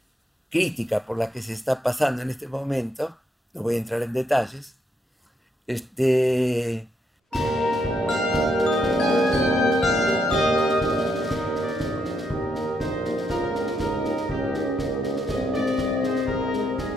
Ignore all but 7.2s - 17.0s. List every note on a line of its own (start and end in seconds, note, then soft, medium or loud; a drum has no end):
7.33 7.76 D#2 medium
7.33 11.03 G3 medium
7.33 11.03 D#4 medium
7.33 8.04 A#4 loud
7.33 11.02 A#4 medium
7.33 11.02 G5 medium
7.33 8.04 A#5 medium
7.33 8.09 A#5 medium
7.33 concert bass drum medium
7.33 snare medium
7.33 crash medium
7.58 7.67 A#3 medium
7.58 7.68 G4 medium
7.58 7.67 A#4 medium
7.72 snare medium
7.83 8.25 A#1 medium
7.83 8.30 G4 medium
7.83 concert bass drum medium
8.08 8.17 A#3 medium
8.08 8.17 G4 medium
8.08 8.17 A#4 medium
8.08 8.63 F5 loud
8.08 8.66 F6 medium
8.08 8.62 F6 loud
8.08 snare medium
8.33 8.75 D#2 loud
8.33 8.79 A#3 medium
8.33 concert bass drum medium
8.33 snare medium
8.58 8.67 A#3 medium
8.58 8.67 G4 medium
8.58 8.67 A#4 medium
8.58 snare medium
8.67 9.00 D#5 loud
8.67 8.97 D#6 medium
8.67 8.98 D#6 medium
8.71 snare medium
8.83 9.24 A#1 loud
8.83 9.84 C4 medium
8.83 concert bass drum medium
8.83 snare medium
8.99 9.31 G#5 loud
8.99 9.30 G#6 loud
9.08 9.17 A#3 medium
9.08 9.17 G4 medium
9.08 9.17 A#4 medium
9.33 9.74 D#2 loud
9.33 9.82 G5 loud
9.33 9.79 G6 medium
9.33 9.79 G6 loud
9.33 concert bass drum medium
9.33 snare medium
9.57 9.66 A#3 medium
9.57 9.67 G4 medium
9.57 9.66 A#4 medium
9.71 snare medium
9.82 10.24 A#1 loud
9.82 10.31 A#3 medium
9.82 10.28 F5 loud
9.82 10.32 F6 loud
9.82 10.29 F6 loud
9.82 concert bass drum medium
10.07 10.16 A#3 medium
10.07 10.16 G4 medium
10.07 10.16 A#4 medium
10.07 snare medium
10.30 10.73 D#2 loud
10.30 10.78 G4 loud
10.30 10.78 D#5 loud
10.30 11.30 D#6 loud
10.30 11.27 D#6 loud
10.30 concert bass drum medium
10.30 snare medium
10.56 10.66 A#3 medium
10.56 10.66 G4 medium
10.56 10.65 A#4 medium
10.56 snare medium
10.69 snare medium
10.81 11.23 A#1 medium
10.81 10.93 D#4 medium
10.81 11.27 D#5 medium
10.81 concert bass drum medium
10.81 snare medium
11.06 11.15 A#3 medium
11.06 11.15 G4 medium
11.06 11.15 A#4 medium
11.29 11.73 D#2 medium
11.29 12.27 D#4 medium
11.29 13.26 G4 medium
11.29 11.63 A#4 medium
11.29 13.26 D#5 medium
11.29 concert bass drum medium
11.29 snare medium
11.29 crash soft
11.55 11.65 A#3 soft
11.55 11.65 D#4 soft
11.55 11.65 G4 soft
11.55 snare medium
11.62 11.94 D5 medium
11.68 snare soft
11.80 12.22 A#1 medium
11.80 concert bass drum medium
11.80 snare medium
11.95 12.30 C5 medium
12.05 12.15 A#3 medium
12.05 12.15 D#4 medium
12.05 12.15 G4 soft
12.05 snare medium
12.18 snare soft
12.30 12.72 D#2 medium
12.30 12.77 G4 medium
12.30 12.80 A#4 medium
12.30 concert bass drum medium
12.55 12.64 A#3 medium
12.55 12.64 D#4 soft
12.55 12.64 G4 medium
12.55 snare medium
12.79 13.22 A#1 medium
12.79 13.26 D#4 medium
12.79 13.14 C5 medium
12.79 concert bass drum medium
12.79 snare medium
13.05 13.15 A#3 medium
13.05 13.14 D#4 medium
13.05 13.15 G4 medium
13.05 snare medium
13.17 snare soft
13.28 13.72 C#2 medium
13.28 13.76 F4 medium
13.28 15.25 G4 medium
13.28 13.75 A#4 medium
13.28 15.25 D#5 medium
13.28 concert bass drum medium
13.28 snare medium
13.55 13.64 A#3 medium
13.55 13.64 D#4 medium
13.55 13.64 G4 medium
13.55 snare medium
13.67 snare medium
13.78 14.17 C#2 medium
13.78 14.30 D#4 medium
13.78 14.25 A#4 medium
13.78 concert bass drum medium
13.78 snare medium
14.04 14.14 A#3 medium
14.04 14.13 D#4 medium
14.04 14.14 G4 medium
14.04 snare medium
14.17 snare medium
14.28 14.71 C#2 medium
14.28 14.78 C#4 medium
14.28 14.76 G4 medium
14.28 concert bass drum medium
14.54 14.63 A#3 medium
14.54 14.63 D#4 medium
14.54 14.63 G4 medium
14.54 snare medium
14.79 15.21 C#2 medium
14.79 15.25 A#3 medium
14.79 concert bass drum medium
14.79 snare medium
15.03 15.12 A#3 medium
15.03 15.12 D#4 medium
15.03 15.12 G4 medium
15.03 snare medium
15.16 snare medium
15.29 15.70 C2 medium
15.29 16.80 C4 medium
15.29 16.96 G#4 medium
15.29 15.40 D#5 loud
15.29 16.96 D#5 medium
15.29 concert bass drum medium
15.29 snare medium
15.29 crash soft
15.53 15.62 G#3 medium
15.53 15.62 D#4 medium
15.53 15.62 G#4 medium
15.53 16.00 D5 loud
15.53 snare medium
15.66 snare medium
15.78 16.20 C2 medium
15.78 concert bass drum medium
15.78 snare medium
16.02 16.12 G#3 medium
16.02 16.12 D#4 medium
16.02 16.12 G#4 medium
16.02 16.28 C5 medium
16.02 snare medium
16.16 snare soft
16.27 16.70 C2 medium
16.27 16.74 A#4 medium
16.27 concert bass drum medium
16.53 16.62 G#3 medium
16.53 16.62 D#4 medium
16.53 16.62 G#4 medium
16.53 snare medium
16.78 16.96 C2 medium
16.78 16.96 D#4 medium
16.78 16.96 G#4 medium
16.78 concert bass drum medium
16.78 snare medium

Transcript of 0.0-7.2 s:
crítica por la que se está pasando en este momento, no voy a entrar en detalles, este,